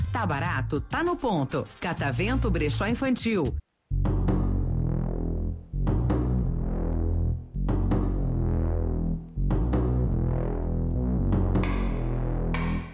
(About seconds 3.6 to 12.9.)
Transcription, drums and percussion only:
4.05 low bongo
4.28 low bongo
5.87 low bongo
6.10 low bongo
7.69 low bongo
7.91 low bongo
9.51 low bongo
9.73 low bongo
11.32 low bongo
11.55 low bongo
11.63 finger snap
12.54 finger snap

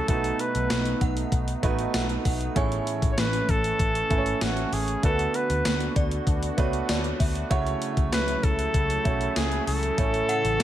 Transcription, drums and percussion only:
0.08 kick, closed hi-hat
0.24 closed hi-hat
0.39 closed hi-hat
0.55 closed hi-hat
0.70 snare, closed hi-hat, tambourine
0.86 closed hi-hat
1.01 kick, closed hi-hat
1.17 closed hi-hat
1.32 kick, closed hi-hat
1.48 closed hi-hat
1.63 kick, closed hi-hat
1.79 closed hi-hat
1.94 snare, closed hi-hat, tambourine
2.09 closed hi-hat
2.25 kick, open hi-hat
2.41 closed hi-hat
2.56 kick, closed hi-hat
2.72 closed hi-hat
2.87 closed hi-hat
3.02 kick, closed hi-hat
3.18 snare, closed hi-hat, tambourine
3.33 closed hi-hat
3.49 kick, closed hi-hat
3.64 closed hi-hat
3.79 kick, closed hi-hat
3.95 closed hi-hat
4.11 kick, closed hi-hat
4.26 closed hi-hat
4.41 snare, closed hi-hat, tambourine
4.57 closed hi-hat
4.73 open hi-hat
4.88 closed hi-hat
5.03 kick, closed hi-hat
5.19 closed hi-hat
5.34 closed hi-hat
5.50 closed hi-hat
5.65 snare, closed hi-hat, tambourine
5.80 closed hi-hat
5.96 kick, closed hi-hat
6.11 closed hi-hat
6.27 kick, closed hi-hat
6.43 closed hi-hat
6.58 kick, closed hi-hat
6.73 closed hi-hat
6.89 snare, closed hi-hat, tambourine
7.04 closed hi-hat
7.20 kick, open hi-hat
7.35 closed hi-hat
7.51 kick, closed hi-hat
7.67 closed hi-hat
7.82 closed hi-hat
7.97 kick, closed hi-hat
8.12 snare, closed hi-hat, tambourine
8.28 closed hi-hat
8.43 kick, closed hi-hat
8.59 closed hi-hat
8.74 kick, closed hi-hat
8.90 closed hi-hat
9.05 kick, closed hi-hat
9.21 closed hi-hat
9.36 snare, closed hi-hat, tambourine
9.52 closed hi-hat
9.67 open hi-hat
9.83 closed hi-hat
9.98 kick, closed hi-hat
10.14 closed hi-hat
10.29 closed hi-hat
10.45 closed hi-hat
10.60 snare

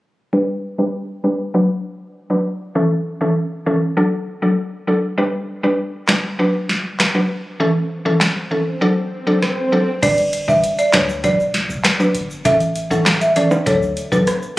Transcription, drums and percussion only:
6.09 snare, clap
6.69 snare
7.00 cross-stick, snare, clap
8.21 snare, clap
9.42 cross-stick, snare
10.03 kick, closed hi-hat, crash, shaker
10.18 closed hi-hat, shaker
10.33 closed hi-hat, shaker
10.48 kick, shaker
10.63 closed hi-hat, shaker
10.78 closed hi-hat, shaker
10.93 snare, clap, closed hi-hat, shaker
11.09 shaker
11.24 kick, closed hi-hat, shaker
11.40 shaker
11.54 snare, closed hi-hat, shaker
11.70 shaker
11.84 cross-stick, snare, clap, closed hi-hat, shaker
12.00 shaker
12.15 closed hi-hat, shaker
12.31 shaker
12.45 kick, closed hi-hat, shaker
12.60 closed hi-hat, shaker
12.76 closed hi-hat, shaker
12.91 shaker
13.06 snare, clap, closed hi-hat, shaker
13.21 closed hi-hat, shaker
13.36 closed hi-hat, shaker
13.51 high timbale, shaker
13.67 kick, closed hi-hat, shaker
13.82 shaker
13.97 closed hi-hat, shaker
14.12 kick, shaker
14.27 cross-stick, closed hi-hat, shaker
14.42 shaker

